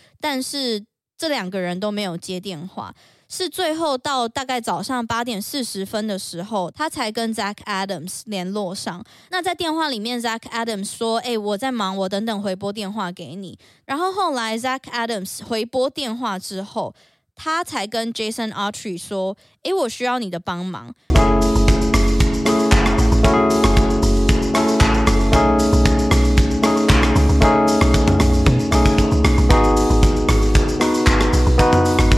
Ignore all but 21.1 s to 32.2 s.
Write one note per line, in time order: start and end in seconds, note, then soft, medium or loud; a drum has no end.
21.15 21.50 F#1 loud
21.15 21.99 A3 loud
21.15 22.00 C#4 loud
21.15 22.00 E4 loud
21.15 22.01 G#4 loud
21.15 kick loud
21.15 hi-hat pedal medium
21.15 shaker medium
21.42 open hi-hat medium
21.42 shaker loud
21.55 21.88 F#1 loud
21.55 shaker medium
21.68 kick loud
21.68 hi-hat pedal medium
21.68 shaker medium
21.81 shaker medium
21.94 22.38 F#1 medium
21.94 cross-stick medium
21.94 open hi-hat medium
21.94 shaker medium
22.07 shaker medium
22.20 kick loud
22.20 hi-hat pedal medium
22.20 shaker medium
22.34 shaker medium
22.45 23.09 A3 medium
22.45 23.09 C#4 medium
22.45 23.10 E4 medium
22.45 23.11 G#4 medium
22.45 cross-stick medium
22.45 open hi-hat medium
22.45 shaker medium
22.59 shaker medium
22.72 22.95 F#1 medium
22.72 kick medium
22.72 clap medium
22.72 hi-hat pedal medium
22.72 shaker medium
22.86 cross-stick medium
22.86 shaker soft
22.98 23.10 A1 loud
22.98 open hi-hat soft
22.98 shaker medium
23.12 23.23 A1 loud
23.12 shaker medium
23.23 24.08 A3 loud
23.23 24.08 C#4 loud
23.23 24.09 E4 loud
23.23 23.32 F#4 loud
23.23 kick loud
23.23 hi-hat pedal medium
23.23 shaker medium
23.33 24.13 G#4 loud
23.50 open hi-hat medium
23.50 shaker loud
23.64 23.97 F#1 loud
23.64 cross-stick medium
23.64 shaker medium
23.77 kick loud
23.77 hi-hat pedal medium
23.77 shaker medium
23.90 shaker medium
24.03 24.47 F#1 loud
24.03 open hi-hat medium
24.03 shaker loud
24.16 shaker medium
24.29 kick loud
24.29 hi-hat pedal medium
24.29 shaker medium
24.42 shaker medium
24.54 25.17 A3 medium
24.54 25.18 C#4 medium
24.54 25.19 E4 medium
24.54 25.19 A4 loud
24.54 24.80 E5 medium
24.54 cross-stick medium
24.54 open hi-hat medium
24.54 shaker medium
24.68 shaker medium
24.81 25.03 A1 medium
24.81 25.30 A5 medium
24.81 kick medium
24.81 clap medium
24.81 hi-hat pedal medium
24.81 shaker medium
24.94 shaker soft
25.07 25.35 F#1 medium
25.07 cross-stick loud
25.07 open hi-hat soft
25.07 shaker medium
25.20 shaker soft
25.32 25.67 B1 loud
25.32 26.16 A3 loud
25.32 26.17 C#4 loud
25.32 26.17 D#4 loud
25.32 26.18 G#4 loud
25.32 kick loud
25.32 hi-hat pedal medium
25.32 shaker medium
25.59 open hi-hat medium
25.59 shaker loud
25.73 26.06 B1 loud
25.73 shaker medium
25.85 kick loud
25.85 hi-hat pedal medium
25.85 shaker medium
25.99 shaker medium
26.11 26.56 B1 loud
26.11 cross-stick medium
26.11 open hi-hat medium
26.11 shaker loud
26.25 shaker medium
26.37 kick loud
26.37 hi-hat pedal medium
26.37 shaker medium
26.51 shaker medium
26.62 27.26 A3 medium
26.62 27.27 C#4 medium
26.62 27.27 D#4 medium
26.62 27.28 G#4 loud
26.62 cross-stick medium
26.62 open hi-hat medium
26.62 shaker loud
26.77 shaker medium
26.89 27.12 B1 medium
26.89 kick medium
26.89 clap medium
26.89 hi-hat pedal medium
26.89 shaker medium
27.03 cross-stick medium
27.03 shaker soft
27.16 27.27 C#2 loud
27.16 open hi-hat soft
27.16 shaker medium
27.29 27.40 C#2 loud
27.29 shaker medium
27.41 28.25 A3 loud
27.41 28.26 C#4 loud
27.41 28.26 D#4 loud
27.41 28.27 G#4 loud
27.41 kick loud
27.41 hi-hat pedal medium
27.41 shaker medium
27.68 open hi-hat medium
27.68 shaker loud
27.81 28.14 B1 medium
27.81 cross-stick medium
27.81 shaker medium
27.94 kick loud
27.94 hi-hat pedal medium
27.94 shaker medium
28.08 mid tom medium
28.08 shaker medium
28.20 28.42 B1 loud
28.20 cross-stick medium
28.20 open hi-hat medium
28.20 shaker medium
28.34 shaker medium
28.46 28.58 B2 loud
28.46 kick loud
28.46 hi-hat pedal medium
28.46 shaker medium
28.60 shaker medium
28.71 28.84 B1 medium
28.71 29.35 A3 medium
28.71 29.35 C#4 medium
28.71 29.36 D#4 medium
28.71 29.37 G#4 loud
28.71 cross-stick medium
28.71 open hi-hat medium
28.71 shaker medium
28.86 kick loud
28.86 shaker medium
28.98 kick medium
28.98 hi-hat pedal medium
28.98 shaker medium
29.12 29.23 C#2 medium
29.12 shaker soft
29.24 29.36 B1 loud
29.24 cross-stick loud
29.24 open hi-hat soft
29.24 shaker medium
29.38 29.49 B1 loud
29.38 shaker medium
29.49 29.84 G#1 loud
29.49 30.34 B3 loud
29.49 30.34 D#4 loud
29.49 30.35 F#4 loud
29.49 30.36 G#4 loud
29.49 kick loud
29.49 hi-hat pedal medium
29.49 shaker medium
29.64 shaker medium
29.77 open hi-hat medium
29.77 shaker loud
29.90 30.23 G#1 loud
29.90 shaker medium
30.03 kick loud
30.03 hi-hat pedal medium
30.03 shaker medium
30.16 shaker medium
30.29 30.73 G#1 loud
30.29 cross-stick medium
30.29 open hi-hat medium
30.29 shaker medium
30.42 shaker medium
30.55 kick loud
30.55 hi-hat pedal medium
30.55 shaker medium
30.68 shaker medium
30.80 31.43 B3 medium
30.80 31.44 D#4 medium
30.80 31.45 F#4 medium
30.80 31.45 B4 loud
30.80 cross-stick medium
30.80 open hi-hat medium
30.80 shaker medium
30.94 shaker medium
31.07 31.29 G#1 medium
31.07 kick medium
31.07 clap medium
31.07 hi-hat pedal medium
31.07 shaker medium
31.20 cross-stick medium
31.20 shaker soft
31.33 31.45 B1 medium
31.33 open hi-hat soft
31.33 shaker medium
31.47 31.57 B1 loud
31.47 shaker medium
31.58 32.17 B3 loud
31.58 32.17 D#4 loud
31.58 32.17 F#4 loud
31.58 32.17 B4 loud
31.58 kick loud
31.58 hi-hat pedal medium
31.58 shaker medium
31.73 mid tom medium
31.73 shaker medium
31.85 open hi-hat medium
31.85 shaker loud
31.99 32.17 G#1 medium
31.99 cross-stick medium
31.99 shaker medium
32.11 kick loud
32.11 hi-hat pedal medium
32.11 shaker medium